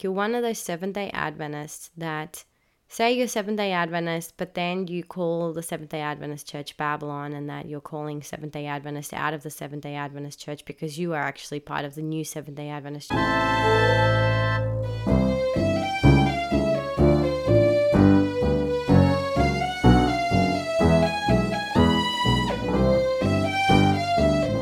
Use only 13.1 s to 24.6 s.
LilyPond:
<<
  \new Staff \with { instrumentName = "Bandoneon" } { \time 4/4 \key a \minor \tempo 4 = 125 <c'' e'' a''>2. r4 | r1 | r1 | r1 |
r1 | r1 | }
  \new Staff \with { instrumentName = "Violin section" } { \time 4/4 \key a \minor a''2. r8 b'8 | c''4 e''8 g''4 f''8 e''8 cis''8 | d''8 c''8 d''4 b'4. b'8 | cis''4 f''8 fis''4 f''4 e''8~ |
e''8 gis''8 e''8 gis''8 b''4. b'8 | c''4 e''8 g''4 f''8 e''8 c''8 | }
  \new Staff \with { instrumentName = "Vibraphone" } { \time 4/4 \key a \minor r4 a'16 b'16 c''2 r8 | r1 | r1 | r1 |
r1 | r1 | }
  \new Staff \with { instrumentName = "Grand piano" } { \clef bass \time 4/4 \key a \minor <a,, a, c e a e'>1 | <c, c e g e'>8 r8 <g,, g, c e g e'>8 r8 <cis, cis g a e'>8 r8 <cis, cis g a e'>8 r8 | <d, d f a f'>8 r8 <a,, a, d f a f'>8 r8 <g,, g, d g b g'>8 r8 <d, d g b g'>8 r8 | <fis, cis fis ais fis'>8 r8 <cis, cis fis ais fis'>8 r8 <b,, b, d fis b fis'>8 r8 <fis,, fis, d fis b fis'>8 r8 |
<e, e gis b gis'>8 r8 <b,, b, e gis b gis'>8 r8 <e, e gis b gis'>8 r8 <b,, b, e gis b gis'>8 r32 a,,32 bes,,32 b,,32 | <c, c e g c' g'>8 r8 <g,, g, e g c' g'>8 r8 <g,, g, d g b g'>8 r8 <d, d g b g'>8 r32 gis,,32 a,,32 r32 | }
  \new Staff \with { instrumentName = "Double bass" } { \clef bass \time 4/4 \key a \minor a,,1 | c,8 r8 g,,8 r8 cis,8 r8 cis,8 r8 | d,8 r8 a,,8 r8 g,,8 r8 d,8 r8 | fis,,8 r8 cis,8 r8 b,,8 r8 fis,,8 r8 |
e,8 r8 b,,8 r8 e,8 r8 b,,8 bes,,8 | c,8 r8 g,,8 r8 g,,8 r8 d,8 a,,8 | }
>>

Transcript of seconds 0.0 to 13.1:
you're one of those Seventh-day Adventists that say you're Seventh day Adventist, but then you call the Seventh day Adventist Church Babylon and that you're calling Seventh day Adventist out of the Seventh day Adventist Church because you are actually part of the new Seventh day Adventist